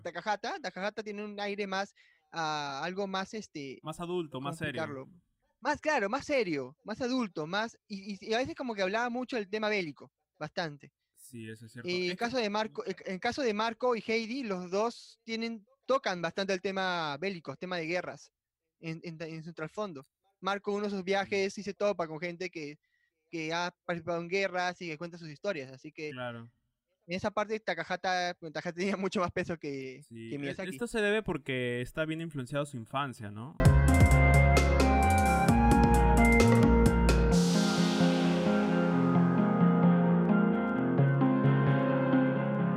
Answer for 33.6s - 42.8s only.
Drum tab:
HH |x-----------x--x--x--x--x-----------x-----------x-----------------------x---x---x---o-----------|x-----------x-----------x-----------x---x---x---x---x---x---------------x-----------x-----------|------------------------------------------------------------------------------------------------|------------------------------------------------------------------------------------------------|
SD |------------------------------------------------o-----------o-----------------------------------|------------------------------------------------o-----r-----------------------------o-----------|------------------------------------------------------------------------------------------------|------------------------------------------------------------------------------------------------|
BD |o-----------------o-----------------------------------------------------------------------------|o-----------o-----o-----------------------------------------o-----------o-----------------------|------------------------------------------------------------------------------------------------|------------------------------------------------------------------------------------------------|

HH |------------------------------------------------------------------------------------------------|
SD |------------------------------------------------------------------------------------------------|
BD |------------------------------------------------------------------------------------------------|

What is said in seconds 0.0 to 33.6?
Takahata, Takahata tiene un aire más, a algo más, este, Más adulto, más serio. Más claro, más serio, más adulto, más, y, a veces como que hablaba mucho del tema bélico, bastante. Sí, eso es cierto. Es en caso de Marco, en- en caso de Marco y Heidi, los dos tienen, tocan bastante el tema bélico, tema de guerras, en, en- en su trasfondo. Marco, uno de sus viajes, sí se topa con gente que, que ha participado en guerras y que cuenta sus historias. Así que Claro. En esa parte Takahata, bueno, Takahata tenía mucho más peso que, Sí, que e- Miyazaki. Esto se debe porque está bien influenciado su infancia, ¿no?